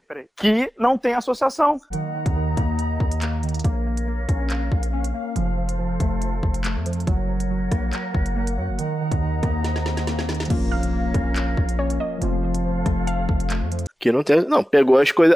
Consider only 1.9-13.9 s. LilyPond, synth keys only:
\new Staff \with { instrumentName = "Synth keys" } { \time 4/4 \key bes \minor \tempo 4 = 140 ees8 ees8 ees8 bes4. bes8 ees8 | bes8 bes8 bes8 des'4. des'8 bes8 | f8 f8 f8 a4. a8 f8 | ges8 ges8 ges8 bes4. bes8 ges8 |
ees8 ees8 ees8 bes4. bes8 ees8 | bes8 bes8 bes8 des'4. des'8 bes8 | f8 f8 f8 a4. a8 f8 | }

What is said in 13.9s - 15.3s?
Que não tem. Não, pegou as coisas.